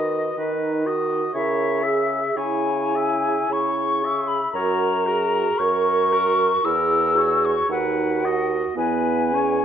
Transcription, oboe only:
Already playing: D#5
0.38 B4
0.87 D#5
1.33 C#5
1.83 E5
2.37 C#5
2.95 E5
3.52 C#5
4.04 E5
4.55 C#5
5.06 A#4
5.59 C#5
6.12 A#4
6.64 A#4
7.16 C#5
7.72 B4
8.25 D#5
8.77 B4
9.34 C#5

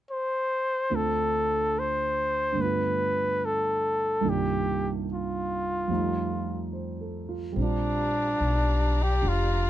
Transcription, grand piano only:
0.90 D2 D3 A3 C4 F4
2.52 G2 D3
2.58 A3 B3
2.64 F4
4.21 C2 G2 D#3 A#3 D4
4.25 F4
5.88 F2 F3 G3 A3
5.93 D#4
6.73 C5
7.01 A4
7.29 F4
7.52 G3 C4
7.59 D4 F4
9.22 D4 F4 G4

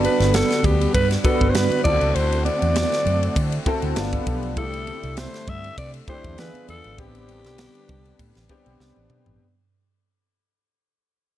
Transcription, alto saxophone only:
0.05 B4
0.34 A4
0.65 G4
0.95 B4
1.24 A4
1.49 C5
1.55 B4
1.84 D5
2.15 C5
2.45 D5
4.58 A4
5.18 C5
5.49 E5
5.78 D5
6.09 C5
6.39 B4
6.70 A4
7.00 G4

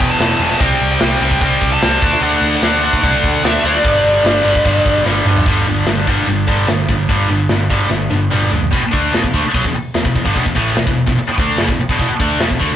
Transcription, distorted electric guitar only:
Already playing: E2 B2 E3
0.20 E2 B2 E3
0.41 E2 B2 E3
0.60 C3 G3 C4
1.00 C3 G3 C4
1.22 C3 G3 C4
1.42 C3 G3 C4
1.83 C3 G3 C4
2.02 D3 A3 D4
2.22 D3 A3 D4
2.62 D3 A3 D4
2.83 D3 A3 D4
3.03 D3 A3 D4
3.44 D3 A3 D4
3.63 D3 A3 D4
3.83 G2 D3 G3
4.24 G2 D3 G3
4.44 G2 D3 G3
4.65 G2 D3 G3
5.06 G2 D3 G3
5.26 G2 D3 G3
5.47 G2 D3 G3
5.68 G2 D3
5.88 G2 D3
6.08 G2 D3 G3
6.27 G2 D3
6.47 G2 D3 G3
6.67 G2 D3
6.89 G2 D3
7.09 G2 D3 G3
7.29 G2 D3
7.50 G2 D3
7.70 G2 D3 G3
7.90 G2 D3
8.11 G2 D3
8.31 G2 D3 G3
8.52 G2 D3
8.71 E2 B2
8.82 muted distorted electric guitar stroke
8.92 D3 A3 D4
9.12 E2 B2
9.24 E2 B2
9.33 D3 A3
9.44 muted distorted electric guitar stroke
9.54 B2 F#3
9.64 E2 B2
9.74 muted distorted electric guitar stroke
9.95 E2 B2
10.04 E2 B2
10.16 E2 B2
10.25 G2 D3
10.35 E2 B2
10.45 E2 B2
10.55 A2 E3 A3
10.75 E2 B2
10.87 E2 B2
11.06 E2 B2
11.18 muted distorted electric guitar stroke
11.28 muted distorted electric guitar stroke
11.38 D3 A3 D4
11.59 F#2 C#3
11.70 E2 B2
11.80 muted distorted electric guitar stroke
11.90 E2 B2
12.00 E2 B2
12.10 muted distorted electric guitar stroke
12.20 D3 A3 D4
12.40 E2 B2
12.50 E2 B2
12.59 D3 A3
12.71 muted distorted electric guitar stroke

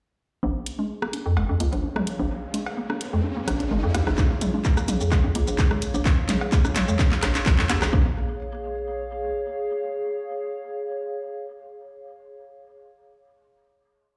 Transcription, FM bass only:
0.43 A#1
1.26 F2
1.37 F1
1.49 F2
1.60 C#2
1.73 A#1
2.20 A#1
3.13 F2
3.48 A#1
3.71 G#1
3.83 F2
3.94 D#2
4.07 A#1
4.18 A#1
5.01 F2
5.12 F1
5.24 F2
5.35 C#2
5.48 A#1
5.94 A#1
6.88 F2
7.23 A#1
7.46 G#1
7.59 F2
7.70 D#2
7.82 A#1
7.93 A#1

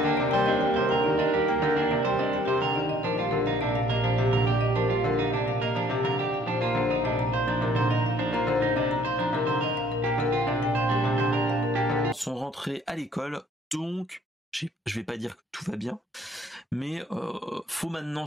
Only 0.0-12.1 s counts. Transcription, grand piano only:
0.05 A#3
0.20 C3
0.34 G3
0.49 C4
0.63 G3
0.77 C3
0.92 D3
1.06 D#3
1.34 G3
1.49 A#3
1.62 D3
1.76 A#3
1.91 C3
2.05 G3
2.19 C4
2.34 G3
2.47 C3
2.62 D3
2.76 D#3
3.04 F3
3.18 G3
3.32 D3
3.62 C3
3.90 A#3
4.04 F3
4.18 C3
4.33 D3
4.76 F3
4.90 G3
5.04 D3
5.33 C3
5.62 A#3
5.75 F3
5.90 C3
6.04 D3
6.46 F3
6.61 A#3
6.75 D3
7.04 C3
7.47 F3
7.61 C3
7.75 D3
8.19 F3
8.33 A#3
8.47 D3
8.76 C3
9.19 F3
9.33 C3
9.47 D3
10.04 A#3
10.18 D3
10.47 C3
10.90 G3
11.04 C3
11.18 D3
11.75 A#3
11.89 D3

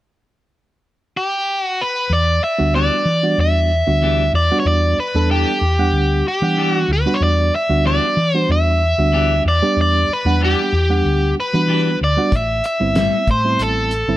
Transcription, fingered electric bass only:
2.10 E2
2.60 D2
3.05 E3
3.38 E2
3.87 D2
4.33 E2
4.65 E2
4.98 muted fingered electric bass stroke
5.14 E2
5.61 E2
5.93 D2
6.42 E3
6.88 D2
7.21 E2
7.69 D2
8.17 E3
8.49 E2
8.98 D2
9.45 E2
9.76 E2
10.09 muted fingered electric bass stroke
10.25 E2
10.72 E2
11.05 D2
11.54 E3
12.01 D2
12.32 A1
12.80 G1
13.27 A2
13.59 A1
14.08 G1

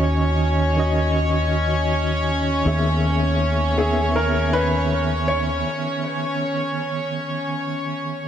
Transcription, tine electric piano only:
Already playing: D#3 C#4 F#4 D#5
0.77 D#3 C#4 F#4 D#5
2.65 D#3 B3 G#4 E5
3.78 D#3 B3 G#4 E5

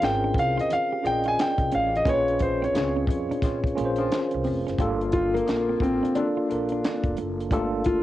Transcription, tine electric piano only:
Already playing: C#4 G#4 C5
0.00 C4 F4 G#4 A#4
0.07 C#4
1.03 C#4 F4 G#4 D5
1.12 D#5
2.05 C#4 F4 G#4 B4
2.14 C#5
2.74 C4 F4 G#4 C#5
2.80 C#4
3.75 C#4 F4 G#4 A#4
3.85 C5
4.79 A#3 D4 F4 A4
6.15 A#3 D4 F4 A4
6.49 A#3 D4 F4 A#4
7.51 A3 D4 F4 A4
7.57 A#3

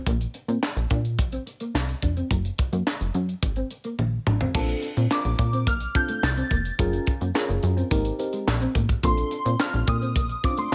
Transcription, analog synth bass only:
0.06 A#1
0.48 A#2
0.76 A#1
0.91 A#2
1.19 A#1
1.74 C2
2.02 F1
2.31 F#1
2.73 F#2
3.01 F#1
3.14 F#2
3.43 G#1
3.99 A#1
4.27 A1
4.55 A#1
4.97 A#2
5.25 A#1
5.39 A#2
5.67 A#1
6.23 C2
6.51 F1
6.79 F#1
7.21 F#2
7.49 F#1
7.63 F#2
7.91 G#1
8.47 A#1
8.75 A1
9.03 A#1
9.46 A#2
9.74 A#1
9.88 A#2
10.16 A#1

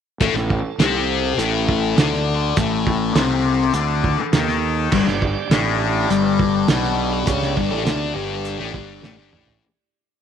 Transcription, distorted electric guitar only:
0.20 A2 A3
0.35 A2
0.79 C3 C4
1.39 A2 A3
1.97 D3 D4
2.57 A2 A3
3.16 C3 C4
3.75 D3 D4
4.19 muted distorted electric guitar stroke
4.33 D#3 D#4
4.92 G2 G3
5.07 G2
5.51 A2 A3
6.10 G2 G3
6.69 B2 B3
7.27 C#3 C#4
7.56 G2 G3
7.70 A2 A3
7.84 D3 D4
8.14 G2 G3
8.59 A2 A3
8.73 G2 G3
9.02 A2 A3
9.17 G2 G3
9.32 A2 A3

